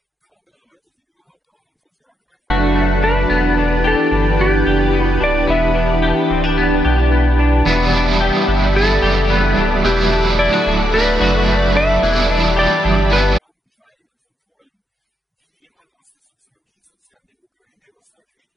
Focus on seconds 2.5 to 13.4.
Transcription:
Already playing: sub bass F#1, clean electric guitar E3 A3 D4 F#4, string machine F#3 D4 A4 B4, electric slide guitar F#5
2.75 clean electric guitar A3
3.03 clean electric guitar D4, electric slide guitar B4
3.30 sub bass E1, string machine E3 G4 B4, clean electric guitar B3
3.57 clean electric guitar D4
3.84 clean electric guitar G4, electric slide guitar A4
4.11 sub bass G1, clean electric guitar D4
4.39 clean electric guitar B3, electric slide guitar G4
4.66 sub bass F#1, clean electric guitar G4
4.94 clean electric guitar B3
4.98 electric slide guitar F#4
5.20 sub bass D1, clean electric guitar D4, electric slide guitar D5
5.47 sub bass E1, clean electric guitar B3, string machine D4, electric slide guitar E5
5.75 clean electric guitar D4
6.02 clean electric guitar G4
6.30 sub bass D1, clean electric guitar C4
6.44 clean electric guitar D4
6.58 clean electric guitar B3
6.85 sub bass B1, clean electric guitar G4
7.12 clean electric guitar B3
7.39 clean electric guitar D4
7.65 sub bass E1, overdriven electric guitar E2 B2 E3 G3 D4 E4, clean electric guitar B3, string machine G4 D5 E5 B5
7.92 overdriven electric guitar E3 G3 D4 E4, clean electric guitar D4
8.20 clean electric guitar G4
8.48 sub bass G1, clean electric guitar D4
8.73 overdriven electric guitar E3 G3, clean electric guitar B3, electric slide guitar A4
8.78 overdriven electric guitar D4 E4
9.02 sub bass F#1, clean electric guitar G4
9.30 clean electric guitar B3
9.57 sub bass D1, clean electric guitar D4
9.84 sub bass E1, overdriven electric guitar E2 B2 F#3 A3 D4 E4, clean electric guitar E3, electric slide guitar G4, string machine A4 F#5
10.11 overdriven electric guitar F#3 A3 D4 E4, clean electric guitar D4
10.39 clean electric guitar E4, electric slide guitar D5
10.53 clean electric guitar F#4
10.66 sub bass D1, clean electric guitar D4
10.92 overdriven electric guitar F#3 A3, clean electric guitar A3, electric slide guitar B4
10.97 overdriven electric guitar D4 E4
11.20 sub bass F#1, clean electric guitar F#4
11.48 clean electric guitar A3
11.75 clean electric guitar D4, electric slide guitar E5
12.03 sub bass E1, overdriven electric guitar E2 B2 E3 G3 D4 E4, clean electric guitar E3, string machine G4 E5
12.29 overdriven electric guitar E3 G3 D4 E4, clean electric guitar D4
12.38 electric slide guitar D5
12.56 clean electric guitar G4, electric slide guitar D5
12.84 sub bass G1, clean electric guitar D4
13.10 overdriven electric guitar E3 G3, clean electric guitar B3, electric slide guitar B4
13.15 overdriven electric guitar D4 E4

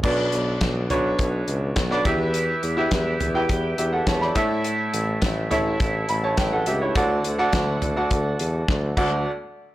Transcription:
0.03 tuba B1, upright piano B2 D4 F#4 B4 D5, kick, crash
0.32 tuba B1, closed hi-hat
0.61 tuba B1, kick, snare, closed hi-hat
0.90 tuba B1, upright piano D4 F#4 B4 C#5, closed hi-hat, floor tom
1.19 tuba B1, kick, closed hi-hat
1.48 tuba C#2, closed hi-hat
1.76 tuba B1, kick, snare, closed hi-hat
1.91 upright piano D4 F#4 B4 D5, snare
2.05 tuba E2, upright piano E3 E4 G4 B4 E5, kick, closed hi-hat, floor tom
2.34 closed hi-hat
2.63 tuba E2, closed hi-hat
2.77 upright piano E4 G4 B4 E5
2.91 tuba E2, kick, snare, closed hi-hat
3.20 tuba E2, closed hi-hat, floor tom
3.34 upright piano E4 G4 B4 G5
3.49 tuba E2, kick, closed hi-hat
3.78 tuba E2, upright piano G4 E5, closed hi-hat
3.92 upright piano A4 F#5
4.07 tuba E2, upright piano C#5 A5, kick, snare, closed hi-hat
4.21 upright piano D5 B5, snare
4.35 upright piano A2 E4 A4 C#5 E5, kick, closed hi-hat
4.64 closed hi-hat
4.93 tuba A1, closed hi-hat
5.22 tuba A1, kick, snare, closed hi-hat
5.51 tuba A1, upright piano E4 A4 C#5 E5, closed hi-hat, floor tom
5.80 tuba A1, kick, closed hi-hat
6.09 tuba A1, upright piano B5, closed hi-hat
6.24 upright piano C#5 A5
6.37 tuba A1, upright piano B4 G5, kick, snare, closed hi-hat
6.52 upright piano A4 F#5
6.66 tuba C#2, upright piano G4 E5, closed hi-hat
6.82 upright piano E4 C#5
6.95 tuba D2, upright piano D3 F#4 A4 D5 F#5, kick, closed hi-hat
7.24 tuba D2, closed hi-hat
7.38 upright piano F#4 A4 D5 F#5
7.53 tuba D2, kick, snare, closed hi-hat
7.82 tuba D2, closed hi-hat, floor tom
7.96 upright piano F#4 A4 D5 F#5
8.11 tuba D2, kick, closed hi-hat
8.39 tuba E2, closed hi-hat
8.68 tuba D2, kick, snare
8.97 upright piano D2 F#4 A4 D5 F#5, tuba D2, kick, crash

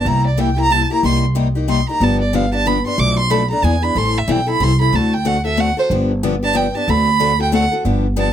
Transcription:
0.05 upright bass C2, steel-string acoustic guitar C3 G3 A#3 E4 G4, violin A#5
0.27 violin D5
0.37 steel-string acoustic guitar C3 G3 A#3 E4 G4, violin G5
0.56 steel-string acoustic guitar A#3 E4 G4
0.60 violin A#5
0.70 steel-string acoustic guitar C3 G3 A#3 E4 G4, violin A5
0.90 steel-string acoustic guitar A#3 E4 G4, violin A#5
1.03 upright bass C2, steel-string acoustic guitar C3 G3 A#3 D#4 G4, violin C6
1.35 steel-string acoustic guitar C3 G3 A#3 D#4 G4
1.55 steel-string acoustic guitar A#3 D#4 G4
1.68 steel-string acoustic guitar C3 G3 A#3 D#4 G4, violin C6
1.89 steel-string acoustic guitar A#3 D#4 G4, violin A#5
2.00 upright bass G1, steel-string acoustic guitar D3 F3 B3 D4 G4, violin A5
2.22 violin D5
2.33 steel-string acoustic guitar D3 F3 B3 D4 G4, violin F5
2.52 steel-string acoustic guitar B3 D4 G4, violin A5
2.66 steel-string acoustic guitar D3 F3 B3 D4 G4, violin B5
2.86 steel-string acoustic guitar B3 D4 G4, violin C6
2.98 upright bass B1, steel-string acoustic guitar B2 F3 A3 D4 A4, violin D6
3.19 violin C6
3.30 steel-string acoustic guitar B2 F3 A3 D4 A4, violin B5
3.51 steel-string acoustic guitar A3 D4 A4, violin A#5
3.63 upright bass E2, steel-string acoustic guitar E3 B3 D4 G#4, violin G#5
3.82 steel-string acoustic guitar B3 D4 G#4, violin B5
3.95 upright bass A1, steel-string acoustic guitar E3 G3 C4 E4 A4, violin C6
4.18 violin E5
4.28 upright bass B1, steel-string acoustic guitar E3 G3 C4 E4 A4, violin G5
4.47 steel-string acoustic guitar C4 E4 A4, violin B5
4.60 upright bass C2, steel-string acoustic guitar E3 G3 C4 E4 A4, violin C6
4.80 steel-string acoustic guitar C4 E4 A4, violin B5
4.92 upright bass D2, steel-string acoustic guitar D3 A3 C4 F#4 A4, violin A5
5.14 violin G5
5.25 steel-string acoustic guitar D3 A3 C4 F#4 A4, violin F#5
5.45 steel-string acoustic guitar C4 F#4 A4, violin E5
5.57 steel-string acoustic guitar D3 A3 C4 F#4 A4, violin F#5
5.77 steel-string acoustic guitar C4 F#4 A4, violin C5
5.90 upright bass G1, steel-string acoustic guitar D3 F3 B3 D4 G4
6.23 steel-string acoustic guitar D3 F3 B3 D4 G4
6.43 steel-string acoustic guitar B3 D4 G4, violin A5
6.53 steel-string acoustic guitar D3 F3 B3 D4 G4, violin G5
6.75 steel-string acoustic guitar B3 D4 G4, violin A5
6.88 upright bass D2, steel-string acoustic guitar D3 A3 C4 F#4 A4, violin B5
7.19 steel-string acoustic guitar D3 A3 C4 F#4 A4
7.39 steel-string acoustic guitar C4 F#4 A4, violin G5
7.52 steel-string acoustic guitar D3 A3 C4 F#4 A4, violin F#5
7.72 steel-string acoustic guitar C4 F#4 A4
7.85 upright bass G1, steel-string acoustic guitar D3 F3 B3 D4 G4
8.16 steel-string acoustic guitar D3 F3 B3 D4 G4, violin A5

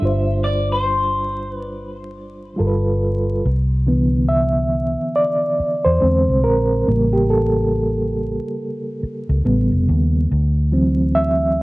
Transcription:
Already playing: reed electric piano G3, clean electric guitar E5
0.00 fingered electric bass G1, reed electric piano D4 F4
0.05 reed electric piano C5
0.44 clean electric guitar D5
0.72 clean electric guitar C5
1.52 clean electric guitar B4
2.56 fingered electric bass G1, reed electric piano G3 F4 A4 A#4
2.67 reed electric piano B4
3.45 fingered electric bass C2
3.87 reed electric piano D3 E3 B3
4.28 reed electric piano E5
5.16 reed electric piano D5
5.60 muted fingered electric bass stroke
5.85 fingered electric bass E2, reed electric piano C5
6.01 fingered electric bass E2, reed electric piano D3 G#3 C4
6.29 fingered electric bass C2
6.44 fingered electric bass A#1, reed electric piano A#4
6.87 fingered electric bass A1, reed electric piano C#3 G3 A#3
7.13 reed electric piano G4
7.30 reed electric piano A4
9.03 muted fingered electric bass stroke
9.29 fingered electric bass C#2
9.44 fingered electric bass A1, reed electric piano C#3 G3 B3
9.72 fingered electric bass F1
9.89 fingered electric bass D#2
10.31 fingered electric bass D2
10.72 reed electric piano E3 F#3 C4
11.15 reed electric piano E5

